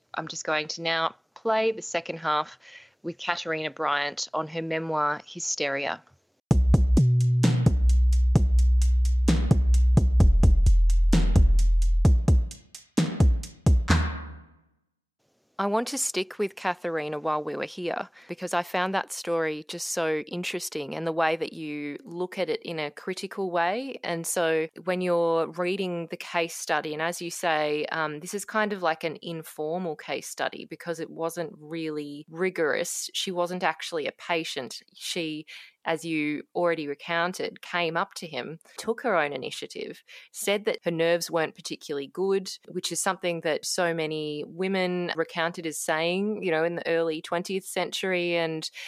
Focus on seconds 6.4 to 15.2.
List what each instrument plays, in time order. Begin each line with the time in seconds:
6.51 808-style bass B1, kick, closed hi-hat
6.74 808-style bass B1, kick, closed hi-hat
6.97 808-style bass B2, closed hi-hat
7.21 closed hi-hat
7.43 snare, closed hi-hat
7.66 808-style bass B1, kick, closed hi-hat
7.89 closed hi-hat
8.13 closed hi-hat
8.36 808-style bass B1, kick, closed hi-hat
8.59 closed hi-hat
8.82 closed hi-hat
9.05 closed hi-hat
9.28 snare, closed hi-hat
9.51 808-style bass B1, kick, closed hi-hat
9.74 closed hi-hat
9.97 808-style bass B1, kick, closed hi-hat
10.20 808-style bass E1, kick, closed hi-hat
10.43 808-style bass E1, kick, closed hi-hat
10.66 808-style bass E1, closed hi-hat
10.90 closed hi-hat
11.13 snare, closed hi-hat
11.36 808-style bass E1, kick, closed hi-hat
11.59 closed hi-hat
11.82 closed hi-hat
12.05 kick, closed hi-hat
12.28 kick, closed hi-hat
12.51 closed hi-hat
12.75 closed hi-hat
12.97 snare, closed hi-hat
13.20 kick, closed hi-hat
13.43 closed hi-hat
13.66 kick, closed hi-hat
13.89 snare, clap, floor tom